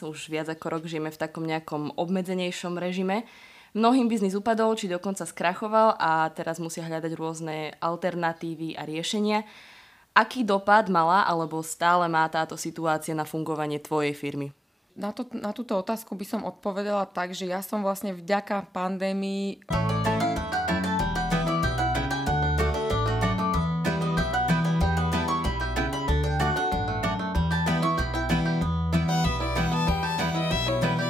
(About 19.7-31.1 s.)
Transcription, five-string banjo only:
X:1
M:4/4
L:1/8
Q:1/4=189
K:Edor
V:1 name="Five-string banjo"
A, C A, E A, G E A, | G, G B, E G E G, G | D D A, D D A, D A, | B,2 G, B, G G, B, G, |
G, B, G, E G, G E G, | D D A, D D A, D A, | G, G B, E G E G, G | B,2 E G, B, E G, B, |
G, G G, E G, E G, G |]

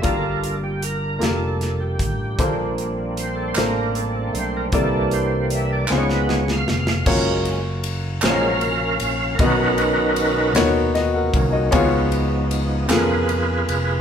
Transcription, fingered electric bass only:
X:1
M:6/8
L:1/8
Q:3/8=51
K:Gdor
V:1 name="Fingered electric bass" clef=bass
G,,,3 F,,,2 A,,, | B,,,3 A,,,2 =B,,, | C,,3 _D,,2 F,,, | [K:F#] F,,,3 A,,,2 A,,, |
B,,,3 D,,2 ^B,,, | C,,3 E,,2 E,,, |]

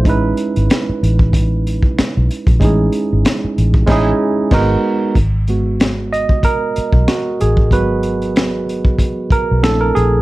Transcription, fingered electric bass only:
X:1
M:4/4
L:1/16
Q:"Swing 16ths" 1/4=94
K:G#phr
V:1 name="Fingered electric bass" clef=bass
A,,,2 z G,,, z2 A,,,4- A,,, z2 B,,, z ^A,,, | A,,,2 z G,,, z2 A,,,2 A,,,2 z2 G,,,2 z2 | G,,,6- G,,, z4 B,,, z2 A,,,2 | G,,,6- G,,, z4 B,,, ^A,,,2 A,,,2 |]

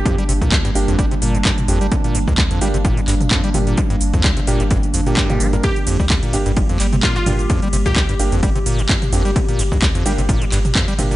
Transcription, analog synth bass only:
X:1
M:4/4
L:1/16
Q:"Swing 16ths" 1/4=129
K:Gm
V:1 name="Analog synth bass" clef=bass
z2 G,,, D,,2 z G,,, G,,,2 z G,,,2 z2 G,,,2 | z2 G,,, D,,2 z G,,, G,,,2 z G,,,2 z2 G,,,2 | z2 G,,, D,,2 z G,,, G,,,2 z G,,,2 z2 G,,,2 | z2 G,,, D,,2 z G,,, G,,,2 z G,,,2 z2 G,,,2 |
z2 G,,, D,,2 z G,,, G,,,2 z G,,,2 z2 G,,,2 | z2 G,,, D,,2 z G,,, G,,,2 z G,,,2 z2 G,,,2 |]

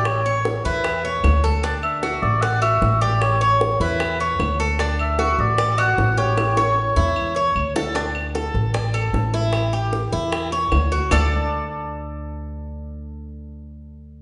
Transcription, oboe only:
X:1
M:4/4
L:1/8
Q:1/4=152
K:D
V:1 name="Oboe"
c2 z B3 z2 | z e2 d f e2 d | c2 z B3 z2 | z e2 d2 f2 c- |
c6- c z | z8 | z8 | z8 |
z8 |]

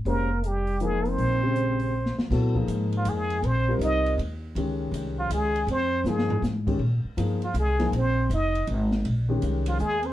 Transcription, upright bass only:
X:1
M:3/4
L:1/8
Q:"Swing" 1/4=160
K:Bbdor
V:1 name="Upright bass" clef=bass
F,,,6 | B,,,4- B,,, z | B,,2 A,,2 F,,2 | B,,,2 C,,2 E,,2 |
D,,2 C,,2 D,,2 | F,,2 G,,2 A,,2 | B,, z G,,2 C,,2 | B,,,2 F,,,2 A,,,2 |
B,,,2 C,,2 E,,2 |]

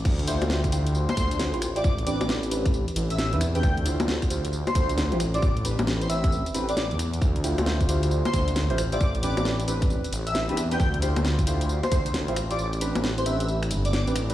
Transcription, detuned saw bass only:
X:1
M:4/4
L:1/16
Q:"Swing 16ths" 1/4=134
K:Ddor
V:1 name="Detuned saw bass" clef=bass
D,,3 D,,3 D,,3 z D,,3 A,,,3 | A,,,3 A,,,3 A,,,3 z A,,,3 E,,3 | D,,3 D,,3 D,,3 z D,,3 A,,,3 | A,,,3 A,,,3 A,,,3 z A,,,3 E,,3 |
D,,3 D,,3 D,,3 z D,,3 A,,,3 | A,,,3 A,,,3 A,,,3 z A,,,3 E,,3 | D,,3 D,,3 D,,3 z D,,3 A,,,3 | A,,,3 A,,,3 A,,,4 G,,,3 A,,,3 |]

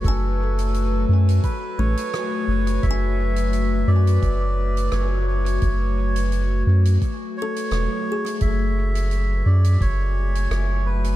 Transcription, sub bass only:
X:1
M:4/4
L:1/8
Q:"Swing 16ths" 1/4=86
K:A
V:1 name="Sub bass" clef=bass
F,,,3 F,, z A,,, z F,,, | F,,,3 F,, F,,,2 F,,,2 | F,,,3 F,, z2 E,,, z | F,,,3 F,, F,,,2 F,,,2 |]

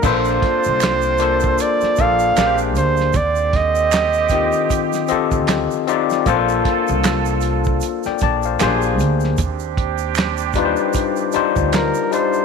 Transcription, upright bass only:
X:1
M:4/4
L:1/16
Q:"Swing 16ths" 1/4=77
K:Bb
V:1 name="Upright bass" clef=bass
B,,,2 z C,,4- C,, z2 B,,,2 B,,,2 D,,2 | E,,6- E,, z4 D,,2 z3 | B,,,2 z C,,4- C,, z2 B,,,2 B,,,2 D,,2 | E,,6- E,, z4 D,,2 z3 |]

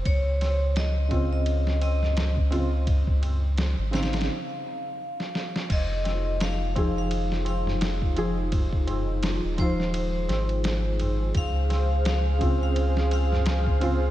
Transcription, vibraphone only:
X:1
M:4/4
L:1/16
Q:"Swing 16ths" 1/4=85
K:Fm
V:1 name="Vibraphone"
d4 e3 e3 e3 z3 | z6 f8- f z | e4 f3 f3 f3 z3 | z6 c8- c z |
f4 f3 f3 f3 z3 |]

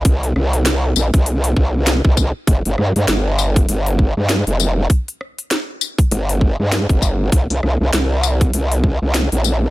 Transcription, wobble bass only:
X:1
M:4/4
L:1/16
Q:"Swing 16ths" 1/4=99
K:Bb
V:1 name="Wobble bass" clef=bass
C,,2 C,,4 B,,, C,,3 C,,3 C,,2 z | G,,, G,,, G,, G,, G,,,4 G,,,3 G,,2 F,,,3 | z8 G,,,3 G,,2 G,,,3 | C,, C,, C,, C,, C,,4 C,,3 C,,2 B,,,3 |]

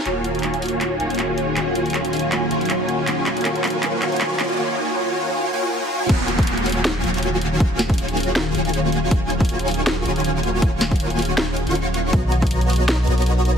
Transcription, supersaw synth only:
X:1
M:4/4
L:1/16
Q:"Swing 16ths" 1/4=159
K:Ebm
V:1 name="Supersaw synth"
[E,B,FGda]8- [E,B,FGda]2 [E,B,FGda]6 | [E,B,FGda]8- [E,B,FGda]2 [E,B,FGda]6 | [E,B,FGda]8- [E,B,FGda]2 [E,B,FGda]6 | [E,B,FGda]8- [E,B,FGda]2 [E,B,FGda]6 |
[B,FG]8- [B,FG]2 [E,B,FGda]6 | [E,B,FGa]8- [E,B,FGa]2 [E,B,FGda]6 | E,8- E,2 [E,B,FGda]6 | [E,B,FGda]8- [E,B,FGda]2 z [E,B,FGdd']4- [E,B,FGdd'] |
[=B,^Fd^d^a]8- [B,F_d^da]2 [B,F_d^da]6 |]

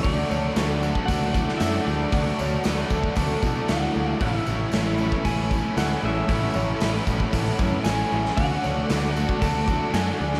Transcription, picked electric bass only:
X:1
M:4/4
L:1/8
Q:1/4=115
K:Dlyd
V:1 name="Picked electric bass" clef=bass
D,, D,, D,,2 D,,2 F,, D,, | D,, D,, D,, D,, D,, B,, D,, D,, | A,,, A,,, A,,,2 A,,,2 D,, A,,, | A,,, A,,, A,,, A,,, A,,, F,, A,,, A,,, |
D,, D,, D,,2 D,,2 F,, D,, |]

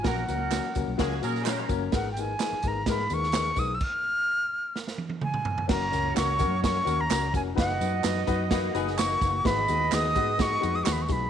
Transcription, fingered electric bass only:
X:1
M:4/4
L:1/16
Q:1/4=128
K:F#
V:1 name="Fingered electric bass" clef=bass
A,,,2 C,,3 z C,, B,,, C,,2 A,,4 F,,,2 | G,,,4 z2 G,,,2 G,,2 D,,4 B,,,2 | z16 | F,,,2 C,,2 C,,2 F,,4 D,,2 C,,2 E,,,2 |
F,,,2 F,,2 F,,2 F,,4 F,,,4 F,,,2 | G,,,2 D,,2 D,,2 G,,4 E,,2 D,,2 B,,,2 |]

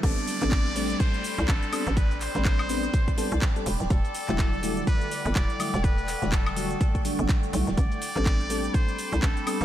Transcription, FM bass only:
X:1
M:4/4
L:1/16
Q:"Swing 16ths" 1/4=124
K:Ador
V:1 name="FM bass" clef=bass
A,,, z2 A,,,4- A,,, z3 C,, A,,, z2 A,,,- | A,,,3 A,,,4- A,,, z3 C,, z2 E,,, D,,, | E,,, z2 E,,,4- E,,, z3 G,,, E,,, z2 E,,,- | E,,,3 E,,,4- E,,, z3 G,,, z2 B,,, D,,, |
A,,, z2 A,,,4- A,,, z3 C,, A,,, z2 A,,, |]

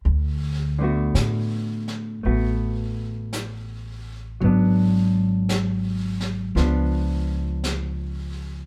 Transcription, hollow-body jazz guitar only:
X:1
M:4/4
L:1/8
Q:"Swing" 1/4=55
K:D
V:1 name="Hollow-body jazz guitar"
z [D,A,B,F]3 [A,B,F]4 | [F,B,D]4 [^E,B,D]4 |]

